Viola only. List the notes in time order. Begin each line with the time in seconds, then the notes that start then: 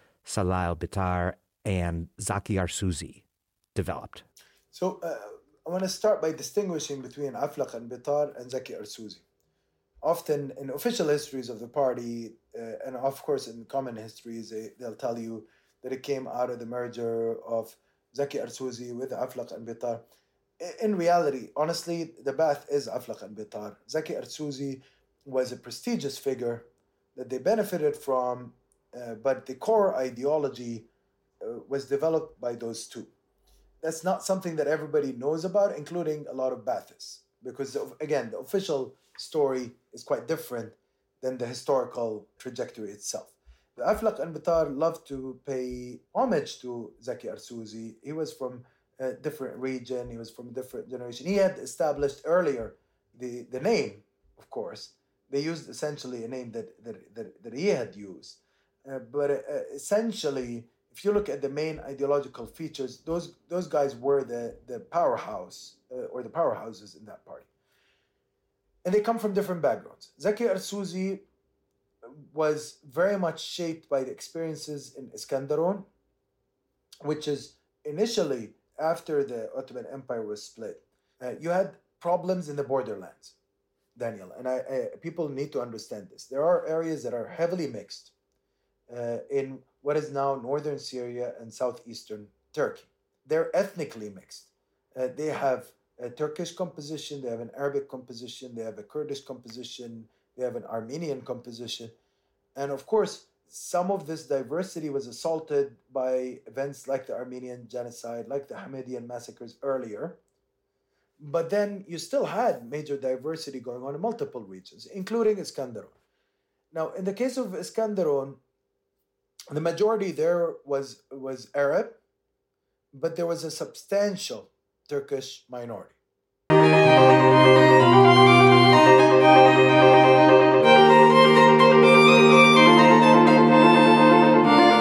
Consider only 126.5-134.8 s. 126.50 G4
126.62 D#4
126.74 G4
126.86 D#4
126.97 G4
127.09 D#4
127.21 G4
127.32 D#4
127.44 G4
127.56 D#4
127.68 G4
127.81 F4
127.93 G4
128.04 F4
128.16 G4
128.29 F4
128.39 G4
128.51 F4
128.64 G4
128.75 D#4
128.87 G4
128.99 D#4
129.10 G4
129.22 D#4
129.34 G4
129.45 D#4
129.56 G4
129.68 D#4
129.81 G4
129.93 D#4
130.05 G4
130.17 D#4
130.29 G4
130.40 D#4
130.52 G4
130.63 A#4
130.76 G4
130.88 A#4
130.99 G4
131.11 A#4
131.23 G4
131.36 A#4
131.47 G4
131.60 A#4
131.70 G4
131.83 A#4
131.95 G4
132.06 A#4
132.19 G4
132.30 A#4
132.43 G4
132.54 D#4
132.66 F4
132.77 D#4
132.89 F4
133.00 D#4
133.14 F4
133.25 D#4
133.38 F4
133.50 D#4
133.63 F4
133.74 D#4
133.85 F4
133.97 D#4
134.10 F4
134.21 D#4
134.34 F4
134.46 D4
134.57 F4
134.70 D4